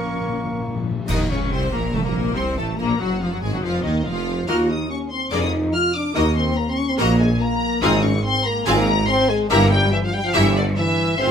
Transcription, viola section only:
0.00 0.84 A#3 soft
0.00 0.84 C#4 medium
1.08 1.16 D#4 medium
1.30 1.51 C#4 medium
1.51 1.73 C4 medium
1.73 1.81 A#3 medium
1.95 2.05 A3 medium
2.05 2.36 A#3 medium
2.37 2.58 C4 medium
2.58 2.79 A3 medium
2.79 3.00 A#3 medium
3.01 3.21 F#3 medium
3.21 3.26 F3 medium
3.32 3.42 F#3 medium
3.42 3.53 G#3 medium
3.52 3.63 F#3 medium
3.62 3.84 F3 medium
3.84 3.92 D#3 medium
4.05 4.46 F3 medium
4.47 4.67 A#3 medium
4.47 4.67 F#4 medium
5.31 5.51 A#3 medium
5.31 5.51 G#4 medium
6.15 6.34 A#3 medium
6.15 6.34 F#4 medium
6.98 7.18 A#3 medium
6.98 7.18 F#4 medium
7.82 8.02 C4 medium
7.82 8.02 F4 medium
8.66 8.86 C4 medium
8.66 8.86 F4 medium
9.50 9.70 E4 medium
9.50 9.70 G4 medium
10.34 10.54 E4 medium
10.34 10.54 G4 medium
11.19 11.30 C4 medium
11.19 11.30 F4 medium

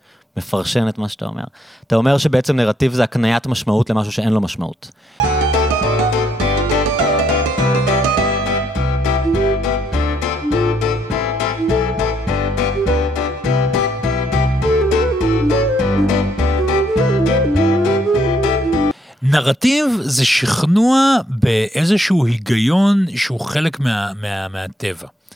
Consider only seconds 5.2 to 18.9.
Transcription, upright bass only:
5.23 5.70 D2 medium
5.81 6.28 A1 medium
6.40 6.87 G1 medium
6.99 7.46 D2 medium
7.58 8.05 C2 loud
8.17 8.64 G1 medium
8.76 9.23 C2 medium
9.33 9.81 G1 medium
9.92 10.39 D2 medium
10.51 10.98 A1 medium
11.10 11.57 A1 medium
11.68 11.93 B1 medium
11.98 12.23 A1 medium
12.27 12.74 G1 loud
12.86 13.33 D2 medium
13.44 13.68 C2 medium
13.73 13.99 A1 medium
14.03 14.28 B1 medium
14.32 14.57 C2 medium
14.62 15.09 D2 medium
15.21 15.68 A1 medium
15.79 16.26 G1 loud
16.38 16.85 D2 medium
16.96 17.43 C2 loud
17.54 18.02 G2 medium
18.14 18.61 C2 medium
18.73 18.91 G1 medium

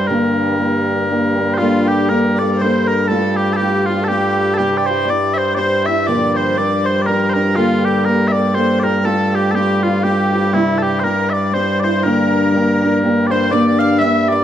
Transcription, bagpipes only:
0.00 14.43 G2 medium
0.00 14.43 G3 medium
0.07 1.54 A#4 medium
1.54 1.88 F4 medium
1.54 1.58 C5 medium
1.88 2.09 G4 medium
2.09 2.39 A#4 loud
2.39 2.61 D5 medium
2.61 2.88 C5 medium
2.88 3.08 A#4 medium
3.08 3.36 A4 medium
3.36 3.53 G4 medium
3.53 3.86 G4 medium
3.53 3.56 A4 medium
3.86 4.04 F4 medium
4.04 4.54 G4 medium
4.04 4.08 A4 medium
4.54 4.78 G4 medium
4.54 4.58 A4 medium
4.78 4.86 D5 medium
4.86 5.10 C5 loud
5.10 5.34 D5 loud
5.34 5.38 E5 medium
5.38 5.54 C5 medium
5.54 5.58 D5 medium
5.58 5.86 C5 medium
5.86 6.07 E5 loud
6.07 6.36 D5 medium
6.36 6.57 C5 medium
6.57 6.86 D5 loud
6.86 7.02 C5 medium
7.02 7.06 D5 medium
7.06 7.30 A#4 medium
7.30 7.56 A#4 medium
7.30 7.34 C5 medium
7.56 7.85 F4 loud
7.85 8.05 G4 medium
8.05 8.28 A#4 loud
8.28 8.32 E5 medium
8.32 8.54 D5 medium
8.54 8.79 C5 medium
8.79 8.83 D5 medium
8.83 9.05 A#4 medium
9.05 9.35 A4 medium
9.35 9.51 G4 medium
9.51 9.83 G4 medium
9.51 9.55 A4 medium
9.83 10.03 F4 medium
10.03 10.53 G4 medium
10.53 10.78 E4 medium
10.78 10.82 A4 medium
10.82 11.00 G4 medium
11.00 11.04 C5 medium
11.04 11.30 A#4 medium
11.30 11.54 D5 medium
11.30 11.33 E5 medium
11.54 11.79 C5 medium
11.79 11.84 D5 medium
11.84 12.03 C5 medium
12.03 13.27 A#4 medium
13.27 13.51 C5 medium
13.27 13.31 D5 medium
13.51 13.79 D5 loud
13.79 13.99 F5 loud
13.99 14.29 E5 loud
14.29 14.43 D5 medium

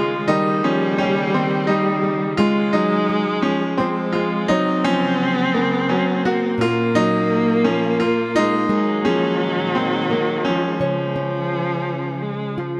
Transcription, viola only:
0.00 0.30 G#3 medium
0.28 2.39 G3 loud
2.38 3.79 G#3 loud
3.79 4.50 G#3 medium
4.48 6.59 C4 loud
6.59 8.72 A#3 loud
8.71 10.82 F#3 loud
10.81 12.24 F3 medium
12.22 12.61 G#3 medium
12.59 12.79 F3 medium

